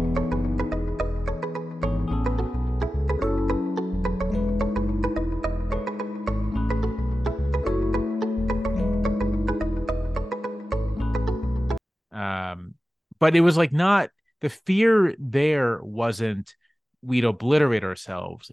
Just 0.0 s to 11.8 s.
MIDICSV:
0, 0, Header, 1, 4, 480
1, 0, Start_track
1, 0, Key_signature, 4, "major"
1, 0, Tempo, 555556
1, 1817, Time_signature, 4, 2, 24, 8
1, 10174, End_track
2, 0, Start_track
2, 0, Title_t, "Clean electric guitar"
2, 0, Program_c, 0, 27
2, 143, Note_on_c, 0, 73, 77
2, 150, Note_on_c, 0, 69, 58
2, 243, Note_off_c, 0, 73, 0
2, 248, Note_off_c, 0, 69, 0
2, 274, Note_on_c, 0, 71, 72
2, 282, Note_on_c, 0, 68, 60
2, 356, Note_off_c, 0, 71, 0
2, 361, Note_off_c, 0, 68, 0
2, 515, Note_on_c, 0, 71, 77
2, 521, Note_on_c, 0, 68, 62
2, 596, Note_off_c, 0, 71, 0
2, 600, Note_off_c, 0, 68, 0
2, 622, Note_on_c, 0, 75, 82
2, 630, Note_on_c, 0, 71, 63
2, 723, Note_off_c, 0, 75, 0
2, 727, Note_off_c, 0, 71, 0
2, 863, Note_on_c, 0, 75, 83
2, 870, Note_on_c, 0, 71, 66
2, 963, Note_off_c, 0, 75, 0
2, 967, Note_off_c, 0, 71, 0
2, 1103, Note_on_c, 0, 73, 68
2, 1110, Note_on_c, 0, 69, 55
2, 1203, Note_off_c, 0, 73, 0
2, 1208, Note_off_c, 0, 69, 0
2, 1234, Note_on_c, 0, 71, 82
2, 1241, Note_on_c, 0, 68, 65
2, 1316, Note_off_c, 0, 71, 0
2, 1320, Note_off_c, 0, 68, 0
2, 1342, Note_on_c, 0, 71, 79
2, 1349, Note_on_c, 0, 68, 66
2, 1442, Note_off_c, 0, 71, 0
2, 1447, Note_off_c, 0, 68, 0
2, 1582, Note_on_c, 0, 73, 84
2, 1589, Note_on_c, 0, 69, 65
2, 1683, Note_off_c, 0, 73, 0
2, 1687, Note_off_c, 0, 69, 0
2, 1954, Note_on_c, 0, 71, 67
2, 1961, Note_on_c, 0, 68, 49
2, 2036, Note_off_c, 0, 71, 0
2, 2040, Note_off_c, 0, 68, 0
2, 2062, Note_on_c, 0, 69, 84
2, 2069, Note_on_c, 0, 66, 64
2, 2162, Note_off_c, 0, 69, 0
2, 2167, Note_off_c, 0, 66, 0
2, 2434, Note_on_c, 0, 68, 76
2, 2441, Note_on_c, 0, 64, 63
2, 2516, Note_off_c, 0, 68, 0
2, 2521, Note_off_c, 0, 64, 0
2, 2674, Note_on_c, 0, 71, 71
2, 2680, Note_on_c, 0, 68, 54
2, 2756, Note_off_c, 0, 71, 0
2, 2760, Note_off_c, 0, 68, 0
2, 2782, Note_on_c, 0, 73, 96
2, 2789, Note_on_c, 0, 69, 73
2, 2883, Note_off_c, 0, 73, 0
2, 2887, Note_off_c, 0, 69, 0
2, 3021, Note_on_c, 0, 71, 80
2, 3028, Note_on_c, 0, 68, 62
2, 3122, Note_off_c, 0, 71, 0
2, 3126, Note_off_c, 0, 68, 0
2, 3261, Note_on_c, 0, 69, 86
2, 3268, Note_on_c, 0, 66, 68
2, 3362, Note_off_c, 0, 69, 0
2, 3366, Note_off_c, 0, 66, 0
2, 3501, Note_on_c, 0, 71, 78
2, 3509, Note_on_c, 0, 68, 64
2, 3602, Note_off_c, 0, 71, 0
2, 3607, Note_off_c, 0, 68, 0
2, 3633, Note_on_c, 0, 73, 85
2, 3640, Note_on_c, 0, 69, 63
2, 3716, Note_off_c, 0, 73, 0
2, 3720, Note_off_c, 0, 69, 0
2, 3981, Note_on_c, 0, 73, 75
2, 3988, Note_on_c, 0, 69, 60
2, 4082, Note_off_c, 0, 73, 0
2, 4087, Note_off_c, 0, 69, 0
2, 4113, Note_on_c, 0, 71, 75
2, 4120, Note_on_c, 0, 68, 61
2, 4195, Note_off_c, 0, 71, 0
2, 4200, Note_off_c, 0, 68, 0
2, 4354, Note_on_c, 0, 71, 83
2, 4361, Note_on_c, 0, 68, 63
2, 4436, Note_off_c, 0, 71, 0
2, 4440, Note_off_c, 0, 68, 0
2, 4462, Note_on_c, 0, 75, 82
2, 4469, Note_on_c, 0, 71, 63
2, 4563, Note_off_c, 0, 75, 0
2, 4567, Note_off_c, 0, 71, 0
2, 4702, Note_on_c, 0, 75, 82
2, 4709, Note_on_c, 0, 71, 63
2, 4803, Note_off_c, 0, 75, 0
2, 4807, Note_off_c, 0, 71, 0
2, 4941, Note_on_c, 0, 73, 70
2, 4948, Note_on_c, 0, 69, 57
2, 5042, Note_off_c, 0, 73, 0
2, 5046, Note_off_c, 0, 69, 0
2, 5073, Note_on_c, 0, 71, 80
2, 5080, Note_on_c, 0, 68, 62
2, 5155, Note_off_c, 0, 71, 0
2, 5160, Note_off_c, 0, 68, 0
2, 5181, Note_on_c, 0, 71, 86
2, 5188, Note_on_c, 0, 68, 64
2, 5282, Note_off_c, 0, 71, 0
2, 5286, Note_off_c, 0, 68, 0
2, 5422, Note_on_c, 0, 73, 82
2, 5428, Note_on_c, 0, 69, 64
2, 5522, Note_off_c, 0, 73, 0
2, 5527, Note_off_c, 0, 69, 0
2, 5793, Note_on_c, 0, 71, 69
2, 5800, Note_on_c, 0, 68, 51
2, 5875, Note_off_c, 0, 71, 0
2, 5880, Note_off_c, 0, 68, 0
2, 5901, Note_on_c, 0, 69, 84
2, 5909, Note_on_c, 0, 66, 66
2, 6002, Note_off_c, 0, 69, 0
2, 6007, Note_off_c, 0, 66, 0
2, 6274, Note_on_c, 0, 68, 77
2, 6280, Note_on_c, 0, 64, 60
2, 6356, Note_off_c, 0, 68, 0
2, 6360, Note_off_c, 0, 64, 0
2, 6514, Note_on_c, 0, 71, 68
2, 6521, Note_on_c, 0, 68, 55
2, 6596, Note_off_c, 0, 71, 0
2, 6600, Note_off_c, 0, 68, 0
2, 6623, Note_on_c, 0, 73, 89
2, 6629, Note_on_c, 0, 69, 69
2, 6723, Note_off_c, 0, 73, 0
2, 6727, Note_off_c, 0, 69, 0
2, 6862, Note_on_c, 0, 71, 78
2, 6870, Note_on_c, 0, 68, 60
2, 6963, Note_off_c, 0, 71, 0
2, 6967, Note_off_c, 0, 68, 0
2, 7102, Note_on_c, 0, 69, 81
2, 7110, Note_on_c, 0, 66, 65
2, 7203, Note_off_c, 0, 69, 0
2, 7207, Note_off_c, 0, 66, 0
2, 7343, Note_on_c, 0, 71, 83
2, 7350, Note_on_c, 0, 68, 60
2, 7443, Note_off_c, 0, 71, 0
2, 7447, Note_off_c, 0, 68, 0
2, 7474, Note_on_c, 0, 73, 87
2, 7481, Note_on_c, 0, 69, 66
2, 7556, Note_off_c, 0, 73, 0
2, 7560, Note_off_c, 0, 69, 0
2, 7822, Note_on_c, 0, 73, 77
2, 7829, Note_on_c, 0, 69, 58
2, 7922, Note_off_c, 0, 73, 0
2, 7927, Note_off_c, 0, 69, 0
2, 7954, Note_on_c, 0, 71, 78
2, 7961, Note_on_c, 0, 68, 59
2, 8036, Note_off_c, 0, 71, 0
2, 8040, Note_off_c, 0, 68, 0
2, 8195, Note_on_c, 0, 71, 81
2, 8201, Note_on_c, 0, 68, 62
2, 8276, Note_off_c, 0, 71, 0
2, 8280, Note_off_c, 0, 68, 0
2, 8302, Note_on_c, 0, 75, 81
2, 8309, Note_on_c, 0, 71, 62
2, 8403, Note_off_c, 0, 75, 0
2, 8407, Note_off_c, 0, 71, 0
2, 8542, Note_on_c, 0, 75, 84
2, 8549, Note_on_c, 0, 71, 65
2, 8643, Note_off_c, 0, 75, 0
2, 8647, Note_off_c, 0, 71, 0
2, 8781, Note_on_c, 0, 73, 67
2, 8788, Note_on_c, 0, 69, 53
2, 8882, Note_off_c, 0, 73, 0
2, 8887, Note_off_c, 0, 69, 0
2, 8914, Note_on_c, 0, 71, 80
2, 8921, Note_on_c, 0, 68, 62
2, 8996, Note_off_c, 0, 71, 0
2, 9000, Note_off_c, 0, 68, 0
2, 9022, Note_on_c, 0, 71, 83
2, 9029, Note_on_c, 0, 68, 65
2, 9123, Note_off_c, 0, 71, 0
2, 9127, Note_off_c, 0, 68, 0
2, 9262, Note_on_c, 0, 73, 80
2, 9269, Note_on_c, 0, 69, 65
2, 9363, Note_off_c, 0, 73, 0
2, 9367, Note_off_c, 0, 69, 0
2, 9634, Note_on_c, 0, 71, 65
2, 9641, Note_on_c, 0, 68, 52
2, 9716, Note_off_c, 0, 71, 0
2, 9720, Note_off_c, 0, 68, 0
2, 9742, Note_on_c, 0, 69, 85
2, 9749, Note_on_c, 0, 66, 65
2, 9843, Note_off_c, 0, 69, 0
2, 9847, Note_off_c, 0, 66, 0
2, 10113, Note_on_c, 0, 68, 77
2, 10120, Note_on_c, 0, 64, 62
2, 10174, Note_off_c, 0, 64, 0
2, 10174, Note_off_c, 0, 68, 0
2, 10174, End_track
3, 0, Start_track
3, 0, Title_t, "Tine electric piano"
3, 0, Program_c, 1, 4
3, 0, Note_on_c, 1, 52, 77
3, 0, Note_on_c, 1, 59, 70
3, 0, Note_on_c, 1, 63, 72
3, 0, Note_on_c, 1, 68, 85
3, 67, Control_c, 1, 64, 127
3, 1533, Note_off_c, 1, 52, 0
3, 1540, Note_off_c, 1, 59, 0
3, 1548, Note_off_c, 1, 63, 0
3, 1555, Note_off_c, 1, 68, 0
3, 1567, Note_on_c, 1, 52, 59
3, 1574, Note_on_c, 1, 59, 57
3, 1581, Note_on_c, 1, 63, 54
3, 1588, Note_on_c, 1, 68, 66
3, 1785, Note_off_c, 1, 68, 0
3, 1795, Note_on_c, 1, 68, 74
3, 1799, Note_off_c, 1, 59, 0
3, 1809, Note_on_c, 1, 59, 70
3, 1812, Note_off_c, 1, 52, 0
3, 1819, Note_off_c, 1, 63, 0
3, 1824, Note_on_c, 1, 61, 73
3, 1828, Control_c, 1, 64, 0
3, 1838, Note_on_c, 1, 69, 86
3, 1971, Control_c, 1, 64, 127
3, 2747, Note_off_c, 1, 68, 0
3, 2754, Note_off_c, 1, 59, 0
3, 2755, Note_on_c, 1, 54, 82
3, 2759, Note_off_c, 1, 61, 0
3, 2769, Note_off_c, 1, 69, 0
3, 2769, Note_on_c, 1, 61, 74
3, 2784, Note_on_c, 1, 64, 71
3, 2789, Control_c, 1, 64, 0
3, 2798, Note_on_c, 1, 69, 89
3, 2953, Control_c, 1, 64, 127
3, 3707, Note_off_c, 1, 54, 0
3, 3714, Note_off_c, 1, 61, 0
3, 3716, Note_on_c, 1, 56, 75
3, 3722, Note_off_c, 1, 64, 0
3, 3729, Note_off_c, 1, 69, 0
3, 3730, Note_on_c, 1, 63, 73
3, 3744, Note_on_c, 1, 64, 68
3, 3747, Control_c, 1, 64, 0
3, 3758, Note_on_c, 1, 71, 84
3, 3921, Control_c, 1, 64, 127
3, 4902, Note_off_c, 1, 56, 0
3, 4909, Note_off_c, 1, 63, 0
3, 4917, Note_off_c, 1, 64, 0
3, 4924, Note_off_c, 1, 71, 0
3, 4926, Note_on_c, 1, 56, 60
3, 4934, Note_on_c, 1, 63, 52
3, 4941, Note_on_c, 1, 64, 53
3, 4948, Note_on_c, 1, 71, 65
3, 5634, Note_on_c, 1, 57, 78
3, 5649, Note_on_c, 1, 61, 69
3, 5652, Note_off_c, 1, 56, 0
3, 5656, Note_off_c, 1, 63, 0
3, 5659, Note_off_c, 1, 64, 0
3, 5663, Note_off_c, 1, 71, 0
3, 5663, Note_on_c, 1, 68, 68
3, 5667, Control_c, 1, 64, 0
3, 5678, Note_on_c, 1, 71, 86
3, 5839, Control_c, 1, 64, 127
3, 6584, Note_off_c, 1, 57, 0
3, 6594, Note_off_c, 1, 61, 0
3, 6595, Note_on_c, 1, 57, 79
3, 6601, Note_off_c, 1, 68, 0
3, 6608, Note_off_c, 1, 71, 0
3, 6609, Note_on_c, 1, 64, 75
3, 6623, Note_on_c, 1, 66, 71
3, 6630, Control_c, 1, 64, 0
3, 6638, Note_on_c, 1, 73, 85
3, 6798, Control_c, 1, 64, 127
3, 7547, Note_off_c, 1, 57, 0
3, 7554, Note_off_c, 1, 64, 0
3, 7557, Note_on_c, 1, 54, 61
3, 7561, Note_off_c, 1, 66, 0
3, 7569, Note_off_c, 1, 73, 0
3, 7571, Note_on_c, 1, 63, 69
3, 7585, Note_on_c, 1, 64, 69
3, 7589, Control_c, 1, 64, 0
3, 7600, Note_on_c, 1, 71, 87
3, 7613, Note_on_c, 1, 56, 79
3, 7629, Note_off_c, 1, 54, 0
3, 7722, Control_c, 1, 64, 127
3, 9460, Note_off_c, 1, 63, 0
3, 9466, Note_off_c, 1, 64, 0
3, 9474, Note_off_c, 1, 71, 0
3, 9477, Note_on_c, 1, 57, 78
3, 9480, Note_off_c, 1, 56, 0
3, 9491, Note_on_c, 1, 61, 69
3, 9505, Note_on_c, 1, 68, 67
3, 9507, Control_c, 1, 64, 0
3, 9519, Note_on_c, 1, 71, 85
3, 9637, Control_c, 1, 64, 127
3, 10174, Note_off_c, 1, 57, 0
3, 10174, Note_off_c, 1, 61, 0
3, 10174, Note_off_c, 1, 68, 0
3, 10174, Note_off_c, 1, 71, 0
3, 10174, End_track
4, 0, Start_track
4, 0, Title_t, "Sub bass"
4, 0, Program_c, 2, 38
4, 0, Note_on_c, 2, 28, 103
4, 197, Note_off_c, 2, 28, 0
4, 268, Note_on_c, 2, 30, 96
4, 550, Note_off_c, 2, 30, 0
4, 617, Note_on_c, 2, 28, 89
4, 811, Note_off_c, 2, 28, 0
4, 857, Note_on_c, 2, 28, 104
4, 1158, Note_off_c, 2, 28, 0
4, 1576, Note_on_c, 2, 32, 93
4, 1770, Note_off_c, 2, 32, 0
4, 1817, Note_on_c, 2, 33, 115
4, 2117, Note_off_c, 2, 33, 0
4, 2189, Note_on_c, 2, 35, 80
4, 2471, Note_off_c, 2, 35, 0
4, 2537, Note_on_c, 2, 37, 96
4, 2731, Note_off_c, 2, 37, 0
4, 2777, Note_on_c, 2, 30, 105
4, 3077, Note_off_c, 2, 30, 0
4, 3388, Note_on_c, 2, 28, 99
4, 3583, Note_off_c, 2, 28, 0
4, 3629, Note_on_c, 2, 27, 90
4, 3716, Note_off_c, 2, 27, 0
4, 3737, Note_on_c, 2, 28, 106
4, 4038, Note_off_c, 2, 28, 0
4, 4108, Note_on_c, 2, 30, 100
4, 4390, Note_off_c, 2, 30, 0
4, 4458, Note_on_c, 2, 28, 90
4, 4652, Note_off_c, 2, 28, 0
4, 4697, Note_on_c, 2, 28, 102
4, 4998, Note_off_c, 2, 28, 0
4, 5418, Note_on_c, 2, 32, 90
4, 5611, Note_off_c, 2, 32, 0
4, 5658, Note_on_c, 2, 33, 112
4, 5958, Note_off_c, 2, 33, 0
4, 6029, Note_on_c, 2, 35, 78
4, 6310, Note_off_c, 2, 35, 0
4, 6377, Note_on_c, 2, 37, 95
4, 6571, Note_off_c, 2, 37, 0
4, 6618, Note_on_c, 2, 30, 98
4, 6918, Note_off_c, 2, 30, 0
4, 7230, Note_on_c, 2, 28, 93
4, 7423, Note_off_c, 2, 28, 0
4, 7470, Note_on_c, 2, 27, 88
4, 7557, Note_off_c, 2, 27, 0
4, 7578, Note_on_c, 2, 28, 108
4, 7879, Note_off_c, 2, 28, 0
4, 7949, Note_on_c, 2, 30, 96
4, 8231, Note_off_c, 2, 30, 0
4, 8298, Note_on_c, 2, 28, 92
4, 8492, Note_off_c, 2, 28, 0
4, 8538, Note_on_c, 2, 28, 105
4, 8839, Note_off_c, 2, 28, 0
4, 9258, Note_on_c, 2, 32, 91
4, 9452, Note_off_c, 2, 32, 0
4, 9498, Note_on_c, 2, 33, 110
4, 9798, Note_off_c, 2, 33, 0
4, 9870, Note_on_c, 2, 35, 81
4, 10151, Note_off_c, 2, 35, 0
4, 10174, End_track
0, 0, End_of_file